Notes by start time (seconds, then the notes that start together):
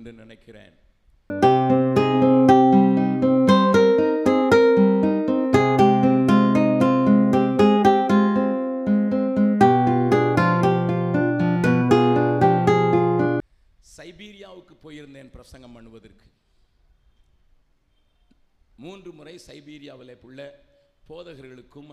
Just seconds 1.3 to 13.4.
Already playing: D4
1.42 C3 G4
1.70 C4
1.96 D#4 G#4
2.22 C4
2.49 G4
2.72 G3
2.97 D#4
3.22 C4
3.47 G3 C5
3.73 C4 A#4
3.98 D#4
4.26 C4 G#4
4.51 A#4
4.77 G3
5.03 D#4
5.28 C4
5.53 C3 G#4
5.78 G#3 G4
6.03 C4
6.28 G#3 F4
6.55 D#4
6.80 C4 F4
7.06 G#3
7.33 C4 G4
7.59 G#3 G#4
7.85 C4 G4
8.09 G#3 F4
8.36 C4
8.87 G#3
9.11 C4
9.36 G#3
9.61 B2 G4
9.87 F4
10.12 D4 G#4
10.37 F3 F4
10.63 G4
10.89 F4
11.14 D4
11.39 F3
11.64 B2 B4
11.91 F4 G#4
12.16 D4
12.41 F3 G4
12.67 G#4
12.93 F4
13.19 D4